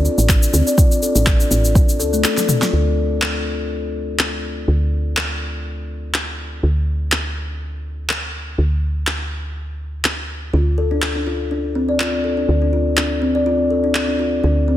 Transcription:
0.05 0.17 F4 medium
0.05 cabasa soft
0.18 0.47 A1 loud
0.18 cabasa soft
0.29 kick loud
0.29 clap loud
0.29 cabasa medium
0.43 cabasa medium
0.53 0.62 D2 loud
0.53 0.61 C4 medium
0.53 cabasa medium
0.67 0.77 D5 medium
0.67 cabasa soft
0.78 0.90 F4 loud
0.78 kick loud
0.78 cabasa medium
0.92 cabasa medium
1.02 1.14 A4 medium
1.02 cabasa medium
1.15 1.44 A1 loud
1.15 1.26 D4 medium
1.15 cabasa medium
1.26 kick loud
1.26 clap loud
1.26 cabasa medium
1.40 1.50 D4 medium
1.40 cabasa medium
1.51 2.01 A1 loud
1.51 1.63 F4 medium
1.51 cabasa medium
1.65 cabasa soft
1.75 1.82 D4 medium
1.75 kick loud
1.75 cabasa medium
1.89 cabasa medium
2.00 2.24 D2 medium
2.00 2.12 A4 medium
2.00 cabasa medium
2.13 2.19 A3 medium
2.13 cabasa soft
2.24 2.37 A4 loud
2.24 clap loud
2.24 cabasa medium
2.37 snare medium
2.37 cabasa medium
2.49 2.60 A4 medium
2.49 mid tom medium
2.49 cabasa medium
2.62 2.72 F4 medium
2.62 snare medium
2.62 cabasa soft
2.73 4.66 D2 medium
3.22 clap loud
4.19 clap loud
4.68 6.61 D2 medium
5.17 clap loud
6.14 clap loud
6.63 8.56 D2 medium
7.12 clap loud
8.09 clap loud
8.58 10.51 D2 medium
9.07 clap loud
10.05 clap loud
10.53 12.46 D2 medium
10.53 10.65 F4 medium
10.78 10.90 A4 medium
10.91 11.01 D4 medium
11.02 clap loud
11.15 11.25 D4 medium
11.27 11.39 F4 medium
11.51 11.58 D4 medium
11.75 11.83 C4 medium
11.89 11.99 D5 medium
12.00 12.12 F4 loud
12.00 clap loud
12.24 12.36 A4 medium
12.37 12.47 D4 medium
12.49 14.42 D2 medium
12.62 12.72 D4 medium
12.73 12.85 F4 medium
12.97 13.05 D4 medium
12.97 clap loud
13.22 13.29 C4 medium
13.35 13.45 D5 medium
13.46 13.58 F4 medium
13.71 13.82 A4 medium
13.84 13.94 D4 medium
13.95 clap medium
14.08 14.18 D4 medium
14.19 14.31 F4 medium
14.44 14.77 D2 medium
14.44 14.51 D4 medium
14.68 14.75 C4 medium

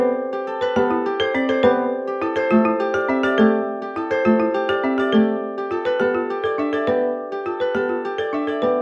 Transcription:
0.00 0.31 G4 medium
0.00 0.46 A4 medium
0.00 0.61 B4 medium
0.00 1.19 C5 medium
0.00 1.33 D5 medium
0.00 1.75 E5 medium
0.33 1.05 G4 medium
0.47 0.76 A4 medium
0.61 0.80 B4 medium
0.61 1.95 B4 medium
0.76 0.95 B3 medium
0.76 0.95 G4 medium
0.76 2.21 A4 medium
0.91 1.10 E4 medium
1.06 1.63 G4 medium
1.20 1.39 A4 medium
1.20 1.48 C5 medium
1.34 1.53 C4 medium
1.34 2.93 D5 medium
1.49 1.68 A4 medium
1.49 2.35 C5 medium
1.63 1.82 B3 medium
1.63 1.95 G4 medium
1.63 1.82 B4 medium
2.07 2.79 G4 medium
2.22 2.41 E4 medium
2.22 2.50 A4 medium
2.36 2.55 A4 medium
2.36 4.09 C5 medium
2.51 2.70 A3 medium
2.51 2.70 F4 medium
2.51 3.96 A4 medium
2.65 2.84 E4 medium
2.80 3.38 G4 medium
2.94 3.13 G4 medium
2.94 3.23 D5 medium
3.09 3.28 C4 medium
3.09 4.83 E5 medium
3.23 3.42 G4 medium
3.23 4.68 D5 medium
3.38 3.57 A3 medium
3.38 3.81 G4 medium
3.38 3.57 A4 medium
3.82 4.53 G4 medium
3.96 4.15 E4 medium
3.96 4.24 A4 medium
4.11 4.30 A4 medium
4.11 5.44 C5 medium
4.25 4.45 A3 medium
4.25 4.44 F4 medium
4.25 5.70 A4 medium
4.40 4.59 E4 medium
4.54 5.13 G4 medium
4.69 4.88 G4 medium
4.69 4.98 D5 medium
4.84 5.03 C4 medium
4.84 5.45 E5 medium
4.98 5.17 G4 medium
4.98 6.44 D5 medium
5.12 5.32 A3 medium
5.12 5.56 G4 medium
5.12 5.32 A4 medium
5.58 6.29 G4 medium
5.71 5.90 F4 medium
5.71 5.99 A4 medium
5.85 6.05 B4 medium
5.85 7.60 B4 medium
6.00 6.19 B3 medium
6.00 6.19 G4 medium
6.00 7.45 A4 medium
6.14 6.34 F4 medium
6.30 6.87 G4 medium
6.44 6.63 A4 medium
6.44 6.73 D5 medium
6.58 6.77 D4 medium
6.58 8.33 E5 medium
6.73 6.92 A4 medium
6.73 8.18 D5 medium
6.87 7.07 B3 medium
6.87 7.31 G4 medium
6.87 7.06 B4 medium
7.32 8.04 G4 medium
7.46 7.65 F4 soft
7.46 7.75 A4 medium
7.60 7.79 B4 medium
7.60 8.81 B4 medium
7.75 7.94 B3 medium
7.75 7.94 G4 medium
7.75 8.81 A4 medium
7.89 8.08 F4 soft
8.05 8.62 G4 medium
8.18 8.38 A4 medium
8.18 8.47 D5 medium
8.33 8.52 D4 soft
8.33 8.81 E5 soft
8.47 8.67 A4 medium
8.47 8.81 D5 medium
8.62 8.81 B3 medium
8.62 8.81 G4 medium
8.62 8.81 B4 medium

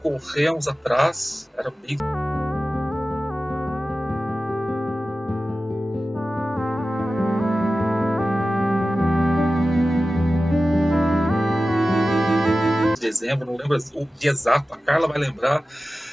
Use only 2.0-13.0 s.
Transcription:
2.00 2.90 D2 medium
2.00 2.54 A3 soft
2.00 2.34 D4 soft
2.00 2.16 A4 medium
2.14 2.54 F#4 medium
2.35 2.73 C4 soft
2.52 3.10 A3 soft
2.52 2.93 G4 medium
2.73 3.49 C4 soft
2.92 4.15 D2 medium
2.92 3.32 A4 medium
3.10 3.67 A3 soft
3.30 3.69 F#4 medium
3.50 3.89 C4 soft
3.67 4.28 A3 soft
3.67 3.80 F#4 medium
3.80 5.71 G4 medium
3.89 4.68 C4 soft
4.09 5.27 A2 medium
4.28 4.87 A3 soft
4.49 5.70 G4 soft
4.68 5.07 C4 soft
4.87 5.48 A3 soft
5.08 5.94 C4 soft
5.28 6.55 A2 medium
5.49 6.15 A3 soft
5.70 6.99 G4 soft
5.94 6.36 C4 soft
6.15 6.77 A3 soft
6.15 6.59 D4 medium
6.37 6.78 C4 soft
6.55 7.78 A2 medium
6.55 8.95 G3 medium
6.55 8.15 A3 medium
6.55 8.94 C4 medium
6.55 6.80 C4 medium
6.55 8.94 A4 medium
6.78 7.39 C4 soft
6.78 6.85 D4 soft
6.84 7.08 C4 medium
6.99 8.19 E4 medium
7.07 7.14 B3 soft
7.13 7.41 C4 medium
7.18 7.60 G3 soft
7.40 8.00 C4 soft
7.40 8.20 E4 medium
7.61 8.39 G3 soft
7.79 8.97 A2 medium
8.01 8.58 C4 soft
8.18 8.98 G3 medium
8.18 9.37 E4 medium
8.18 8.95 G4 medium
8.40 8.80 G3 medium
8.60 9.05 C4 medium
8.80 9.58 G3 soft
8.96 10.13 E2 medium
8.96 11.26 E3 medium
8.96 10.52 B3 medium
8.96 11.26 D4 medium
8.96 9.70 G4 medium
8.96 11.26 G4 medium
9.18 9.75 B3 medium
9.37 10.51 D4 medium
9.58 9.95 G3 medium
9.76 10.32 B3 medium
9.95 10.72 G3 medium
10.15 11.29 E2 medium
10.34 10.91 B3 medium
10.51 11.29 D4 medium
10.51 11.36 D4 medium
10.72 11.11 G3 medium
10.92 11.37 B3 medium
10.92 11.31 E4 medium
11.11 11.88 G3 medium
11.28 12.45 A2 medium
11.28 12.95 G3 medium
11.28 12.95 C4 medium
11.28 12.95 E4 loud
11.28 11.58 G4 loud
11.28 12.95 A4 medium
11.50 12.07 C4 medium
11.58 11.69 G4 medium
11.68 12.84 E4 medium
11.68 12.09 F#4 medium
11.88 12.25 G3 medium
12.07 12.64 C4 medium
12.07 12.47 G4 loud
12.26 12.95 G3 medium
12.46 12.95 A2 medium
12.46 12.85 A4 medium
12.65 12.95 C4 medium
12.84 12.95 E4 medium
12.84 12.95 C5 loud

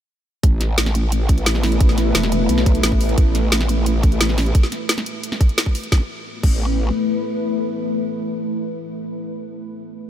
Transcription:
0.43 0.76 A1 loud
0.43 4.51 A3 medium
0.43 4.51 E4 medium
0.43 4.51 B4 medium
0.43 kick loud
0.43 closed hi-hat loud
0.61 snare soft
0.61 closed hi-hat medium
0.78 2.14 A1 loud
0.78 snare loud
0.78 closed hi-hat loud
0.86 snare medium
0.86 closed hi-hat soft
0.95 closed hi-hat medium
1.12 closed hi-hat loud
1.29 kick loud
1.29 closed hi-hat medium
1.38 closed hi-hat soft
1.46 snare loud
1.46 closed hi-hat loud
1.55 snare soft
1.63 snare medium
1.63 open hi-hat medium
1.72 closed hi-hat soft
1.81 kick loud
1.81 closed hi-hat medium
1.89 snare soft
1.98 snare soft
1.98 closed hi-hat medium
2.15 2.48 E1 loud
2.15 snare loud
2.15 closed hi-hat loud
2.23 snare medium
2.23 closed hi-hat soft
2.32 closed hi-hat medium
2.49 2.82 B1 loud
2.49 closed hi-hat medium
2.58 snare medium
2.66 kick loud
2.66 closed hi-hat medium
2.75 closed hi-hat soft
2.83 3.16 A1 loud
2.83 snare loud
2.83 closed hi-hat loud
2.92 kick medium
3.01 open hi-hat medium
3.09 closed hi-hat soft
3.18 3.51 A1 loud
3.18 kick loud
3.18 closed hi-hat medium
3.35 snare soft
3.35 closed hi-hat medium
3.52 4.54 A1 loud
3.52 snare loud
3.52 closed hi-hat medium
3.61 snare medium
3.61 closed hi-hat soft
3.69 closed hi-hat medium
3.86 closed hi-hat loud
4.03 kick loud
4.03 closed hi-hat medium
4.12 closed hi-hat soft
4.21 snare loud
4.21 closed hi-hat medium
4.29 snare soft
4.38 snare medium
4.38 open hi-hat medium
4.46 closed hi-hat soft
4.55 kick loud
4.55 closed hi-hat medium
4.63 snare soft
4.72 snare soft
4.72 closed hi-hat medium
4.89 snare loud
4.89 closed hi-hat medium
4.98 snare medium
4.98 closed hi-hat soft
5.06 closed hi-hat medium
5.23 closed hi-hat medium
5.32 snare medium
5.41 kick loud
5.41 closed hi-hat medium
5.49 closed hi-hat soft
5.58 snare loud
5.58 closed hi-hat medium
5.66 kick medium
5.75 open hi-hat medium
5.84 closed hi-hat soft
5.92 6.02 A1 loud
5.92 9.42 A3 medium
5.92 9.42 E4 medium
5.92 9.42 B4 medium
5.92 kick loud
5.92 snare medium
6.43 6.91 A1 loud
6.43 kick loud
6.43 crash medium

